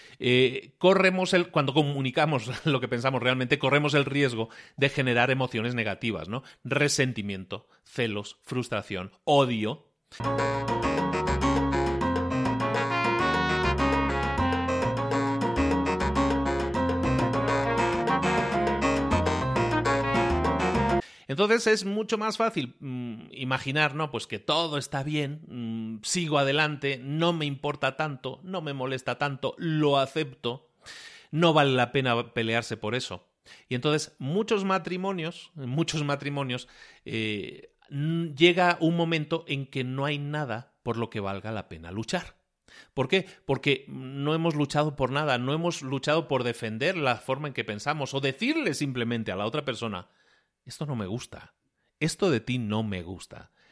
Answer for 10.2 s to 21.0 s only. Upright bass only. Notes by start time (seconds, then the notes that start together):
Already playing: A#1
10.83 D#2
11.27 C#2
12.01 F2
12.30 C2
12.45 A#1
13.19 D#2
13.64 C#2
14.37 F2
14.83 A#1
15.56 D#2
16.01 C#2
16.75 F2
17.04 C2
17.19 A#1
17.93 D#2
18.37 C#2
19.11 F2
19.41 C2
19.56 A#1
20.29 D#2
20.74 C#2